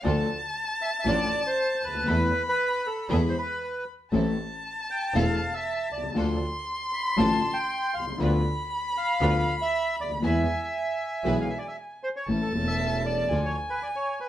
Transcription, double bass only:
\new Staff \with { instrumentName = "Double bass" } { \clef bass \time 4/4 \key e \phrygian \tempo 4 = 118 d,8 r4. a,,8 r4 d,8 | e,8 r4. e,8 r4. | a,,8 r4. e,,8 r4 c,8 | d,8 r4. a,,8 r4 c,8 |
d,8 r4. d,8 r4 d,8 | e,8 r4. b,,8 r4. | \key a \major a,,8 e,,4. d,8 r4. | }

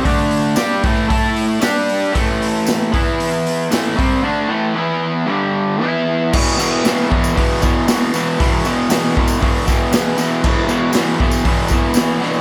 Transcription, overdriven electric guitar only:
\new Staff \with { instrumentName = "Overdriven electric guitar" } { \clef bass \time 4/4 \key a \lydian \tempo 4 = 116 <d a d'>4 <g d' g'>8 <a, e a>8 <a e' a'>4 <g d' g'>4 | <a, e a>4. <e b e'>4. <a, e a>8 <c g c'>8 | <d a d'>8 <a, e a>8 <e b e'>4 <g, d g>4 <e b e'>4 | <e, b, e>8 <e, b, e>8 <e, b, e>8 <e, b, e>8 <e, b, e>8 <e, b, e>8 <e, b, e>8 <e, b, e>8 |
<e, b, e>8 <e, b, e>8 <e, b, e>8 <e, b, e>8 <e, b, e>8 <e, b, e>8 <e, b, e>8 <e, b, e>8 | <e, b, e>8 <e, b, e>8 <e, b, e>8 <e, b, e>8 <e, b, e>8 <e, b, e>8 <e, b, e>8 <e, b, e>8 | }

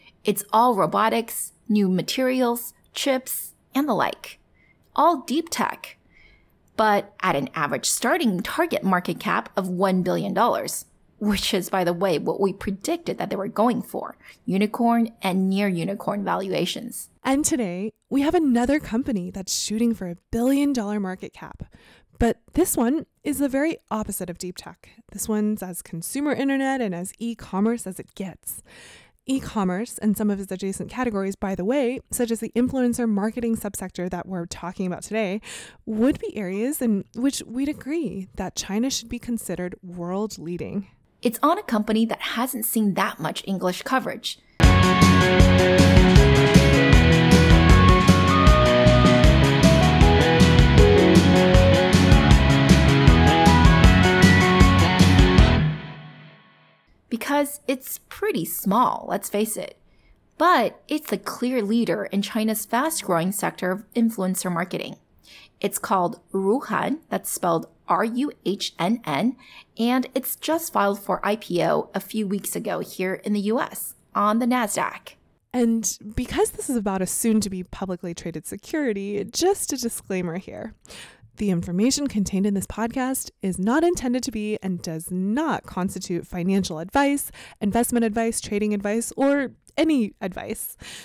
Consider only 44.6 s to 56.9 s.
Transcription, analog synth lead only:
\new Staff \with { instrumentName = "Analog synth lead" } { \time 4/4 \key e \major \tempo 4 = 156 cis''2.~ cis''8 r8 | gis'4 cis''8 b'2 cis''8~ | cis''4. dis''2 r8 | r4 e'8 fis'8 gis'8 b'4. |
gis'8 e'8 cis'2. | r2 gis'4 b'8 cis''8 | e''8 fis''8 b''8 cis'''4 r4. | r1 | }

